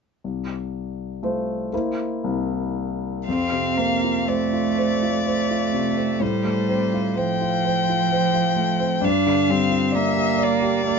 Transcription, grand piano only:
0.24 C2
1.23 A3 F4 C5
1.73 A#3 E4 C5
2.24 C2
3.28 F2
3.52 C3
3.77 C4
4.04 F4
4.28 C5
4.53 F4
4.78 C5
5.02 F4
5.27 C5
5.51 F4
5.73 C3
5.97 C4
6.20 A2
6.45 A3
6.69 C4
6.94 F4
7.17 C5
7.41 F4
7.65 C5
7.90 F4
8.12 C5
8.34 F4
8.56 A3
8.80 C4
9.01 G2
9.26 D3
9.49 G3
9.71 F4
9.92 D5
10.16 G4
10.38 D5
10.62 G4
10.88 D5

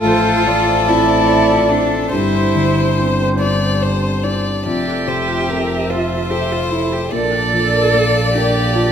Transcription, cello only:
Already playing: F4
0.88 E4
1.71 D4
2.12 E4
4.66 G4
5.90 F4
6.31 G4
6.52 F4
6.71 E4
6.92 G4
7.12 A4
8.34 G4

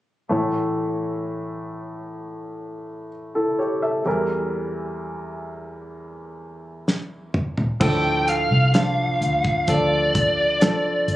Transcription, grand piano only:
0.29 A2 E3 A3 E4 C#5
3.35 E4 A4
3.59 G4 C#5
3.82 A4 E5
4.05 E2 E3 G3 E4 A#4
7.80 A2 F3 D4 A4
8.74 F3 D4 F4
9.67 F3 D4 A4
10.61 F3 D4 A4

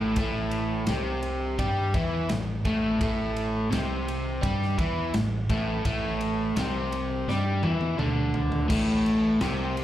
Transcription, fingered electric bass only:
Already playing: A1
0.17 A1
0.89 C2
1.59 G2
1.95 E2
2.31 A1
2.65 A1
3.01 A1
3.72 C2
4.43 G2
4.79 E2
5.15 A1
5.50 A1
5.85 A1
6.57 C2
7.28 G2
7.63 E2
7.99 D2
8.70 A1
9.42 C2

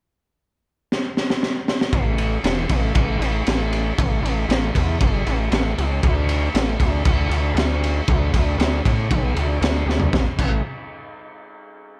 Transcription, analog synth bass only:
1.93 A1
2.44 E1
2.70 A1
2.95 A1
3.19 A1
3.47 A1
3.98 A1
4.22 A1
4.48 A1
4.76 E2
5.01 G1
5.27 A1
5.52 A1
5.78 C#2
6.03 D2
6.54 A1
6.80 D2
7.05 D2
7.29 D2
7.54 D2
8.08 D2
8.33 D2
8.58 D2
8.85 A2
9.11 B1
9.36 D2
9.61 D2
9.86 D2
10.13 A1
10.39 A1

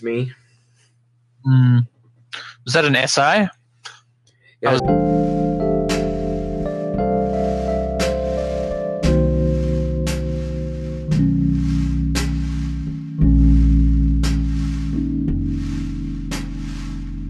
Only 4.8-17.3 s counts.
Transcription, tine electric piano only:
Already playing: G4
4.87 E3 G3 A3 D4 A4 C5 F5
5.60 G4 A4 E5
6.66 D5
6.94 G3 C4
6.98 A4 C5 F5
7.33 E5
7.68 E5
8.03 C5
8.37 D5
8.71 D5
9.04 D#3 F#3 A#3 C4 D#4 F#4 C5
11.08 D#3 F#3
11.15 A3 C#4
13.19 D#3 G#3 C4
13.24 C#4
14.93 A#3 C#4 D#4

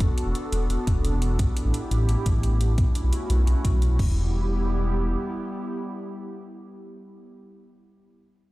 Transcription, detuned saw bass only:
0.00 E1
0.27 E1
0.53 E1
0.70 E1
0.87 E1
1.13 E1
1.39 A1
1.65 A1
1.91 A1
2.09 A1
2.26 A1
2.52 A1
2.78 B1
3.04 B1
3.30 B1
3.47 B1
3.65 B1
3.91 B1
3.99 E1

